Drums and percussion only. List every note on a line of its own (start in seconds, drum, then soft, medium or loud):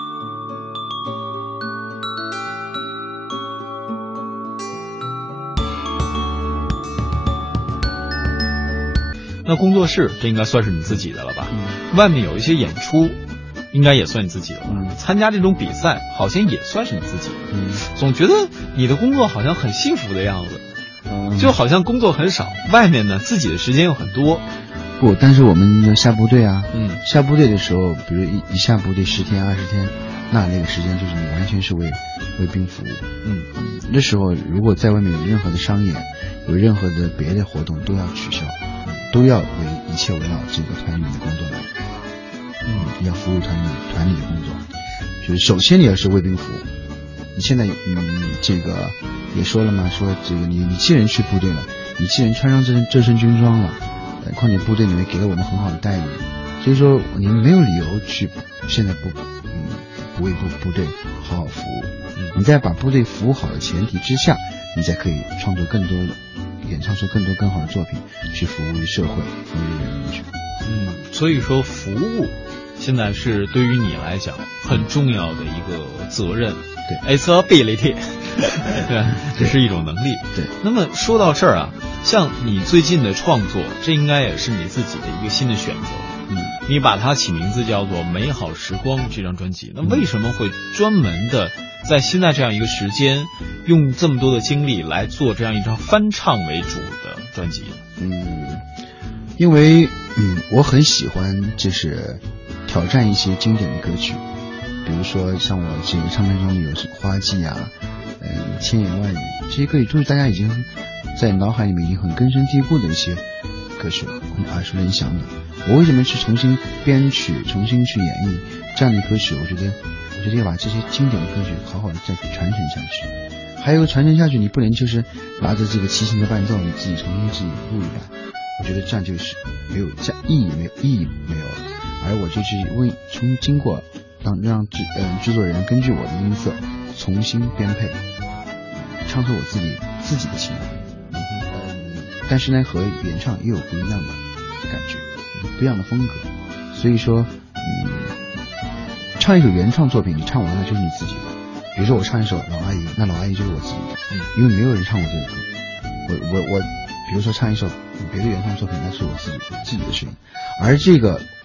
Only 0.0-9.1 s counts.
5.57 kick medium
5.57 floor tom medium
5.57 crash medium
6.00 floor tom medium
6.70 kick medium
6.70 floor tom medium
6.99 floor tom medium
6.99 mid tom medium
7.13 floor tom medium
7.27 floor tom medium
7.27 mid tom medium
7.55 floor tom medium
7.55 mid tom medium
7.69 mid tom medium
7.83 kick loud
7.83 floor tom medium
8.25 floor tom medium
8.95 kick medium
8.95 floor tom medium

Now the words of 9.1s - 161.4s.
那工作室这应该算是你自己的了吧？外面有一些演出，应该也算你自己的吧？嗯参加这种比赛，好像也算是你自己总觉得你的工作好像很幸福的样子，嗯就好像工作很少，外面呢自己的时间又很多。不，但是我们要下部队啊，嗯下部队的时候，比如一一下部队十天二十天，那那个时间就是你完全是为为兵服务。嗯嗯，那时候如果在外面有任何的商演，有任何的别的活动，都要取消，都要为一切围绕这个团里面的工作来。嗯，要服务团里团里的工作，就是首先你要是为兵服务。你现在嗯，这个也说了嘛，说这个你你既然去部队了，你既然穿上这身这身军装了，呃，况且部队里面给了我们很好的待遇，所以说你没有理由去现在不嗯不为部部队好好服务。你在把部队服务好的前提之下，你才可以创作更多的、演唱出更多更好的作品，去服务于社会，服务于人民去。嗯，所以说服务现在是对于你来讲很重要的一个责任。对，it's a ability，对，这是一种能力。对，那么说到这儿啊，像你最近的创作，这应该也是你自己的一个新的选择。嗯，你把它起名字叫做《美好时光》这张专辑，那为什么会专门的在现在这样一个时间，用这么多的精力来做这样一张翻唱为主的专辑？嗯，因为嗯，我很喜欢就是挑战一些经典的歌曲，比如说像我这个唱片中有什么花季啊，嗯，千言万语这些歌曲都是大家已经在脑海里面已经很根深蒂固的一些歌曲，很耳熟能详的。我为什么去重新编曲、重新去演绎这样的歌曲？我觉得，我觉得要把这些经典的歌曲好好的再去传承下去。还有传承下去，你不能就是拿着这个齐秦的伴奏，你自己重新自己录一版，我觉得这样就是没有价意义，没有意义没有了。而我就是为从经过让让制嗯、制作人根据我的音色重新编配，唱出我自己自己的情感。但是呢，和原唱又有不一样的感觉，不一样的风格。所以说，嗯，唱一首原创作品，你唱完了就是你自己的。比如说我唱一首《老阿姨》，那老阿姨就是我自己的，因为没有人唱过这个歌。我我我，比如说唱一首别的原创作品，那是我自己自己的声音。而这个，